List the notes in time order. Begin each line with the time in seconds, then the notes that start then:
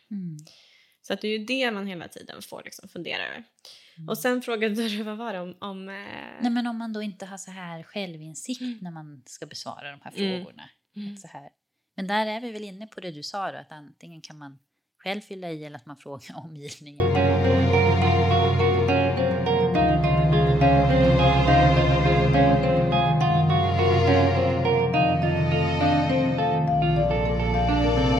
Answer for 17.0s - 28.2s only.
Already playing: F#2 C#3 F3 A#3 F4 A#4
17.01 C3
17.15 C4 C#4 F#5
17.30 A#3
17.44 F#3 C4 C5
17.58 C3
17.73 A#3 A#4 F#5
17.87 F3
18.02 C#3 F4 F#5
18.16 F3
18.30 C#3 F#4 F5
18.45 C3
18.59 A#3 F#4 A#4
18.74 C3
18.88 C4 C#4 F#5
19.02 A#3
19.17 F#3 C4 C5
19.31 C3
19.46 A#3 A#4 F#5
19.60 F3
19.74 C#2 C#3 D#4 F4 C5 F5
19.88 D#3
20.04 C#3 F4 D#5
20.17 C3
20.32 G#3 F4 G#4
20.47 C3
20.61 C4 C#4 F5
20.75 G#3
20.90 F3 C4 C5
21.04 C3
21.19 G#3 G#4 F5
21.33 D#3
21.48 C#3 D#4 F5
21.62 D#3
21.76 C#3 F4 D#5
21.91 C3
22.05 G#3 F4 G#4
22.19 C3
22.34 C4 C#4 F5
22.48 G#3
22.63 F3 C4 C5
22.77 C3
22.91 G#3 G#4 F5
23.06 D#3
23.20 F#2 C#3 F4 A#4 F#5
23.35 F3
23.49 C#3 F#4 F5
23.64 C3
23.78 A#3 F#4 A#4
23.92 C3
24.07 C4 C#4 F#5
24.21 A#3
24.36 F#3 C4 C5
24.50 C3
24.64 A#3 A#4 F#5
24.79 F3
24.94 F2 D3 D#4 A4 D#5 F5
25.08 D#3
25.22 D3 F4 D#5
25.37 C3
25.51 A3 F4 A4
25.66 C3
25.80 C4 D4 F5
25.95 A3
26.09 F3 C4 C5
26.24 C3
26.38 A3 A4 F5
26.53 D#3
26.67 A#1 A4 D5 F5
26.82 F3 F4
26.96 D3 D5
27.11 C3 A4
27.25 A#3 A4
27.40 C3 A4
27.54 C4 F5
27.68 A#3 D4
27.83 A#4
27.97 C3 C4
28.12 A#3 F5